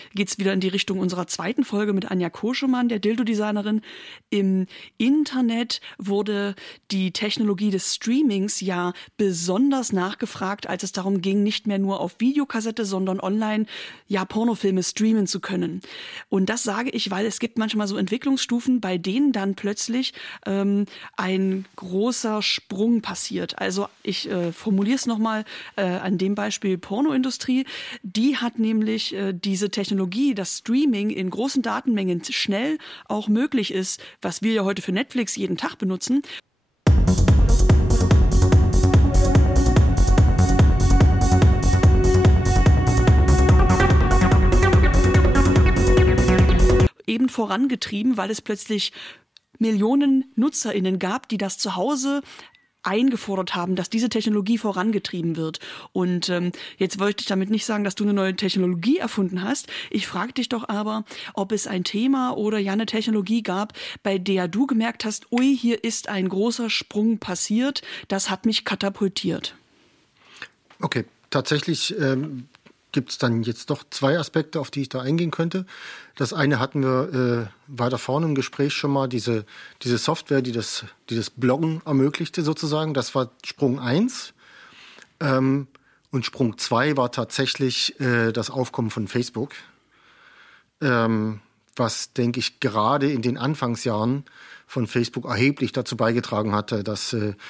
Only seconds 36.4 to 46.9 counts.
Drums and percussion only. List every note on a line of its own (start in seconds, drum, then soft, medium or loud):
36.87 kick loud
36.87 closed hi-hat medium
37.07 open hi-hat loud
37.18 closed hi-hat medium
37.28 kick loud
37.28 closed hi-hat medium
37.49 open hi-hat loud
37.59 closed hi-hat medium
37.69 kick loud
37.69 closed hi-hat medium
37.90 open hi-hat loud
38.01 closed hi-hat medium
38.11 kick loud
38.11 closed hi-hat medium
38.32 open hi-hat loud
38.42 closed hi-hat medium
38.52 kick loud
38.52 closed hi-hat medium
38.73 open hi-hat loud
38.83 closed hi-hat medium
38.94 kick loud
38.94 closed hi-hat medium
39.14 open hi-hat loud
39.25 closed hi-hat medium
39.35 kick loud
39.35 closed hi-hat medium
39.56 open hi-hat loud
39.66 closed hi-hat medium
39.76 kick loud
39.76 closed hi-hat medium
39.97 open hi-hat loud
40.07 closed hi-hat medium
40.18 kick loud
40.18 closed hi-hat medium
40.38 open hi-hat loud
40.49 closed hi-hat medium
40.59 kick loud
40.59 closed hi-hat medium
40.80 open hi-hat loud
40.90 closed hi-hat medium
41.01 kick loud
41.01 closed hi-hat medium
41.21 open hi-hat loud
41.32 closed hi-hat medium
41.42 kick loud
41.42 closed hi-hat medium
41.63 open hi-hat loud
41.73 closed hi-hat medium
41.83 kick loud
41.83 closed hi-hat medium
42.04 open hi-hat loud
42.14 closed hi-hat medium
42.25 kick loud
42.25 closed hi-hat medium
42.45 open hi-hat loud
42.56 closed hi-hat medium
42.66 kick loud
42.66 closed hi-hat medium
42.87 open hi-hat loud
42.97 closed hi-hat medium
43.07 kick loud
43.07 closed hi-hat medium
43.28 open hi-hat loud
43.38 closed hi-hat medium
43.49 kick loud
43.49 closed hi-hat medium
43.59 high bongo soft
43.69 open hi-hat loud
43.80 closed hi-hat medium
43.80 high bongo medium
43.90 kick loud
43.90 closed hi-hat medium
44.01 high bongo soft
44.11 open hi-hat loud
44.21 closed hi-hat medium
44.32 kick loud
44.32 closed hi-hat medium
44.32 high bongo soft
44.52 open hi-hat loud
44.52 high bongo medium
44.63 closed hi-hat medium
44.73 kick loud
44.73 closed hi-hat medium
44.73 high bongo soft
44.94 open hi-hat loud
45.04 closed hi-hat medium
45.04 high bongo soft
45.14 kick loud
45.14 closed hi-hat medium
45.25 high bongo medium
45.35 open hi-hat loud
45.45 closed hi-hat medium
45.45 high bongo soft
45.56 kick loud
45.56 closed hi-hat medium
45.76 open hi-hat loud
45.76 high bongo soft
45.87 closed hi-hat medium
45.97 kick loud
45.97 closed hi-hat medium
45.97 high bongo medium
46.18 open hi-hat loud
46.18 high bongo soft
46.28 closed hi-hat medium
46.38 kick loud
46.38 closed hi-hat medium
46.49 high bongo soft
46.59 open hi-hat loud
46.70 closed hi-hat medium
46.70 high bongo medium
46.80 kick loud
46.80 closed hi-hat medium